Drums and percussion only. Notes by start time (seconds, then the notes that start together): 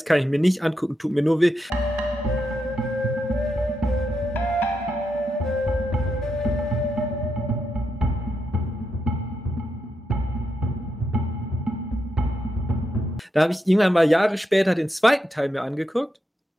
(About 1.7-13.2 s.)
1.72 taiko rim, taiko, taiko high, high woodblock
1.98 taiko rim, taiko high
2.12 taiko high
2.24 taiko, taiko mid, taiko high, high woodblock
2.38 high woodblock
2.51 taiko high, high woodblock
2.65 taiko high
2.78 taiko mid, taiko high, high woodblock
3.04 taiko mid, taiko high
3.17 taiko high, high woodblock
3.30 taiko, taiko high, high woodblock
3.56 taiko, high woodblock
3.69 taiko high
3.82 taiko, taiko low-mid, taiko high, high woodblock
3.96 taiko low-mid
4.09 taiko low-mid, taiko high
4.23 taiko low-mid, taiko high
4.34 taiko rim, taiko, taiko high, high woodblock
4.49 high woodblock
4.62 taiko rim, taiko high, high woodblock
4.75 taiko high
4.88 taiko high, high woodblock
5.14 taiko high
5.27 taiko high
5.40 taiko low-mid, taiko high, high woodblock
5.66 taiko, taiko low-mid, high woodblock
5.80 taiko high
5.92 taiko, taiko low-mid, taiko mid, taiko high, high woodblock
6.06 taiko low-mid, taiko mid
6.33 taiko high
6.44 taiko, taiko low-mid, taiko mid, taiko high, high woodblock
6.59 high woodblock
6.71 taiko low-mid, taiko mid, taiko high, high woodblock
6.84 taiko high
6.97 taiko low-mid, taiko mid, taiko high, high woodblock
7.10 taiko low-mid, taiko mid
7.23 taiko low-mid, taiko mid, taiko high
7.36 taiko low-mid, taiko mid, taiko high, high woodblock
7.49 taiko low-mid, taiko mid, taiko high, high woodblock
7.75 taiko, taiko high, high woodblock
7.88 taiko high
8.01 taiko, taiko low-mid, taiko mid, taiko high, high woodblock
8.15 taiko high
8.27 taiko high
8.41 taiko high
8.54 taiko low-mid, taiko mid, taiko high, high woodblock
8.68 taiko high
8.80 taiko high
8.93 taiko low-mid, taiko mid, taiko high
9.06 taiko low-mid, taiko mid, taiko high, high woodblock
9.19 taiko high
9.32 taiko high
9.45 taiko low-mid, taiko mid, taiko high
9.58 taiko high, high woodblock
9.71 taiko high
9.84 taiko high
9.97 taiko high
10.10 taiko, taiko low-mid, taiko mid, taiko high, high woodblock
10.23 taiko high
10.36 taiko high
10.50 taiko high
10.62 taiko low-mid, taiko mid, taiko high, high woodblock
10.76 taiko high
10.88 taiko high
11.00 taiko low-mid, taiko mid, taiko high
11.13 taiko low-mid, taiko mid, taiko high, high woodblock
11.29 taiko high
11.41 taiko high
11.52 taiko low-mid, taiko mid, taiko high
11.66 taiko high, high woodblock
11.80 taiko high
11.91 taiko, taiko high
12.06 taiko high
12.17 taiko, taiko low-mid, taiko mid, taiko high, high woodblock
12.31 taiko high
12.45 taiko high
12.56 taiko low-mid, taiko mid, taiko high
12.69 taiko low-mid, taiko mid, taiko high, high woodblock
12.83 taiko high
12.95 taiko low-mid, taiko mid, taiko high
13.08 taiko high